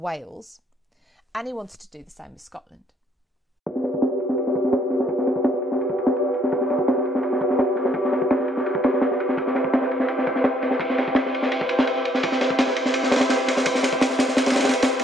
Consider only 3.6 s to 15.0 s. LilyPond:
<<
  \new Staff \with { instrumentName = "String machine" } { \time 4/4 \key g \major \tempo 4 = 168 <fis' g' b' d''>4. <fis' g' b' d''>2~ <fis' g' b' d''>8 | <fis' g' b' d''>4. <fis' g' b' d''>2~ <fis' g' b' d''>8 | <fis' g' b' d''>4. <fis' g' b' d''>2~ <fis' g' b' d''>8 | <fis' g' b' d''>4. <fis' g' b' d''>2~ <fis' g' b' d''>8 |
<b' c'' e'' g''>4. <b' c'' e'' g''>2~ <b' c'' e'' g''>8 | <b' c'' e'' g''>4. <b' c'' e'' g''>2~ <b' c'' e'' g''>8 | <b' c'' e'' g''>4. <b' c'' e'' g''>2~ <b' c'' e'' g''>8 | <b' c'' e'' g''>4. <b' c'' e'' g''>2~ <b' c'' e'' g''>8 | }
  \new DrumStaff \with { instrumentName = "Drums" } \drummode { \time 4/4 <bd cymr>16 sn16 <cymr sn>16 bd16 <cymr sn>16 sn16 cymr16 sn16 cymr16 sn16 <bd cymr>16 sn16 <cymr sn>8 <cymr sn>16 sn16 | <bd cymr>16 sn16 <cymr sn>16 bd16 <cymr sn>16 sn16 cymr16 sn16 cymr16 bd16 cymr16 sn16 cymr8 cymr16 sn16 | <bd cymr>16 sn16 <cymr sn>16 bd16 <cymr sn>16 sn16 cymr16 sn16 cymr16 sn16 <bd cymr>16 sn16 <cymr sn>8 <cymr sn>16 sn16 | <bd cymr>16 sn16 <cymr sn>16 bd16 <cymr sn>16 sn16 cymr16 sn16 cymr16 bd16 <cymr sn>16 sn16 <cymr sn>16 sn16 cymr16 sn16 |
<bd cymr>16 sn16 <cymr sn>16 bd16 <cymr sn>16 sn16 cymr16 sn16 cymr16 sn16 <bd cymr>16 sn16 <cymr sn>8 <cymr sn>16 sn16 | <bd cymr>16 sn16 <cymr sn>16 bd16 <cymr sn>16 sn16 cymr16 sn16 cymr16 bd16 cymr16 sn16 cymr8 cymr16 sn16 | <bd cymr>16 sn16 <cymr sn>16 bd16 <cymr sn>16 sn16 cymr16 sn16 cymr16 sn16 <cymr sn>32 <cymr sn>32 <cymr sn>16 <cymr sn>8 <cymr sn>16 sn16 | <bd cymr>16 sn16 <cymr sn>16 bd16 <cymr sn>16 sn16 <cymr sn>16 sn16 <cymr sn>16 <cymr sn>32 <cymr sn>32 <cymr sn>32 <cymr sn>32 <cymr sn>32 <cymr sn>32 <cymr sn>16 <cymr sn>8 <cymr sn>16 | }
>>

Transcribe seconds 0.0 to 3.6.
Wales, and he wanted to do the same with Scotland.